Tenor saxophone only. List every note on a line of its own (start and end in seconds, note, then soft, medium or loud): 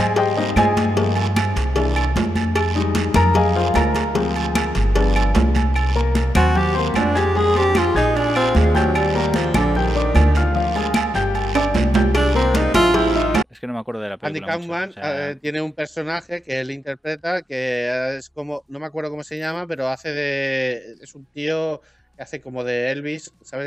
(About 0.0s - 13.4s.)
6.36 6.59 F#4 loud
6.57 6.76 G4 loud
6.78 6.99 A#3 medium
6.98 7.19 D4 medium
7.17 7.39 G4 loud
7.37 7.56 G#4 loud
7.58 7.79 G4 loud
7.78 7.96 F4 medium
7.97 8.17 D#4 medium
8.16 8.35 D4 medium
8.36 8.58 C4 medium
8.57 8.76 G#3 medium
8.77 8.98 F#3 medium
8.96 9.37 G3 loud
9.35 9.55 F3 medium
9.57 9.78 D3 loud
9.77 10.56 D#3 medium
12.17 12.34 D4 medium
12.35 12.57 C4 medium
12.56 12.74 D#4 medium
12.75 12.97 F4 loud
12.95 13.18 E4 loud
13.16 13.38 D#4 medium
13.37 13.43 F#4 medium